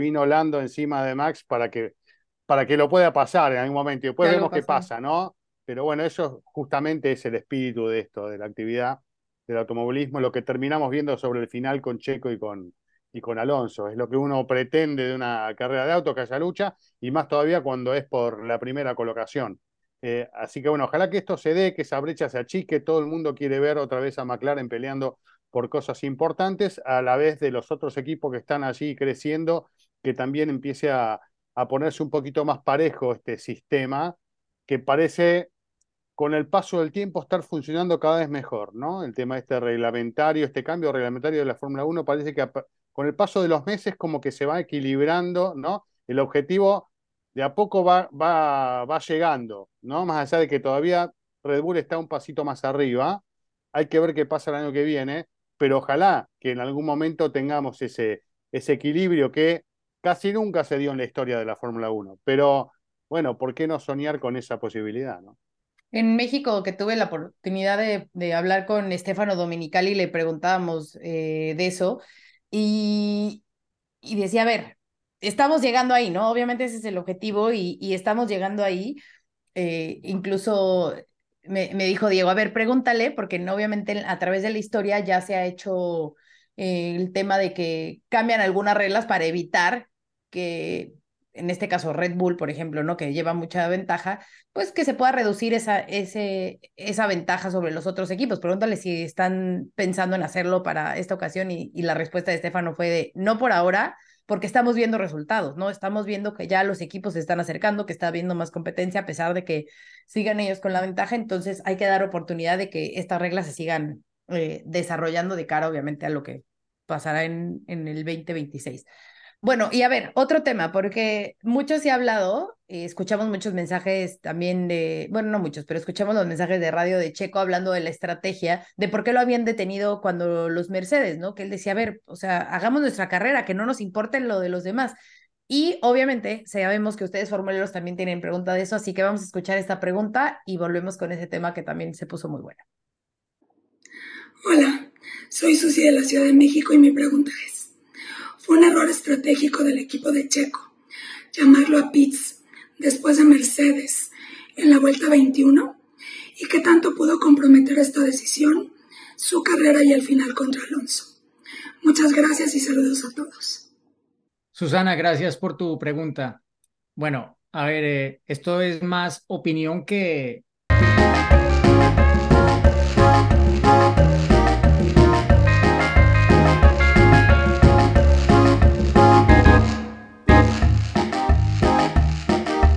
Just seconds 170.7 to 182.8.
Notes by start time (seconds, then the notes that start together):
Already playing: G#1 C5 D#5
170.81 C5 D#5, high conga
170.97 D#2 C4 D#4 G#4, bombo rim, cowbell, high conga, short guiro
171.14 G#4 C5, bombo rim, short guiro
171.31 C#2 G#4 C#5, bombo low, bombo rim, cowbell, long guiro
171.49 G4 A#4
171.63 G#1 C#4 F4 G#4, bombo rim, cowbell, high conga, short guiro
171.81 G#4 C5, bombo rim, short guiro
171.97 C#2 G#4 C#5, bombo low, bombo rim, cowbell, long guiro
172.14 high conga
172.30 G#1 C#4 F4 A#4, bombo low, bombo rim, cowbell, high conga, low conga, low timbale, short guiro
172.48 bombo rim, short guiro
172.64 C#2, bombo low, bombo rim, cowbell, long guiro
172.97 G#1 C#4 F4 G#4, bombo rim, cowbell, high conga, short guiro
173.14 bombo rim, short guiro
173.30 C#2, bombo low, bombo rim, cowbell, long guiro
173.47 high conga
173.64 G#1 C#4 F4 G#4, bombo rim, cowbell, high conga, low timbale, short guiro
173.81 bombo rim, short guiro
173.97 D#2, bombo low, bombo rim, cowbell, long guiro
174.29 A#1 A#3 D#4 G4, bombo rim, cowbell, high conga, short guiro
174.47 bombo rim, short guiro
174.63 D#2, bombo low, bombo rim, cowbell, long guiro
174.80 high conga
174.96 A#1 A#3 D#4 F4, bombo low, bombo rim, cowbell, high conga, low conga, short guiro
175.13 bombo rim, short guiro
175.30 G#1, bombo low, bombo rim, cowbell, long guiro
175.47 C5 D#5
175.62 D#2 C4 D#4 G#4, bombo rim, cowbell, high conga, short guiro
175.79 C#5 F5, bombo rim, short guiro
175.96 G#1 C5 D#5, bombo low, bombo rim, cowbell, long guiro
176.14 C5 D#5
176.29 D#2 C4 D#4 G#4, bombo rim, cowbell, high conga, low timbale, short guiro
176.45 G#4 C5, bombo rim, short guiro
176.63 C#2 G#4 C#5, bombo low, bombo rim, cowbell, long guiro
176.80 C#5 F5
176.96 G#1 C#4 F4 G#4, bombo rim, cowbell, high conga, short guiro
177.12 F5 G#5, bombo rim, low conga, short guiro
177.29 C#2 C#5 F5, bombo low, bombo rim, cowbell, long guiro
177.46 high conga
177.62 G#1 C#4 F4 G#4, bombo low, bombo rim, cowbell, high conga, low conga, low timbale, short guiro
177.78 bombo rim, short guiro
177.95 C#2, bombo low, bombo rim, cowbell, long guiro
178.29 G#1 C#4 F4 G#4, bombo rim, cowbell, high conga, short guiro
178.45 bombo rim, short guiro
178.62 C#2, bombo low, bombo rim, cowbell, long guiro
178.79 high conga
178.95 G#1 C#4 F4 G#4, bombo rim, cowbell, high conga, low timbale, short guiro
179.12 bombo rim, short guiro
179.29 G#1 C4 D#4 G#4 C5 D#5 G#5, bombo low, high conga, high timbale, long guiro
179.45 G#1 C4 D#4 G#4 C5 D#5 G#5, bombo low, high conga, high timbale, long guiro
180.29 G#1 C4 D#4 G#4 C5 D#5 G#5, bombo low, high conga, high timbale, long guiro
180.62 G#1, bombo low, bombo rim, long guiro
180.95 C4 D#4 G#4, bombo rim, high conga, short guiro
181.12 C4 D#4 G4, bombo rim, short guiro
181.29 G#1, bombo low, bombo rim, long guiro
181.62 D#2 C4 D#4 G#4, bombo rim, high conga, short guiro
181.79 bombo rim, short guiro
181.96 D#2, bombo low, bombo rim, long guiro
182.29 A#3 D#4 G4, bombo rim, high conga, short guiro
182.46 A#3 D#4 G4, bombo rim, short guiro
182.63 D#2, bombo low, bombo rim, long guiro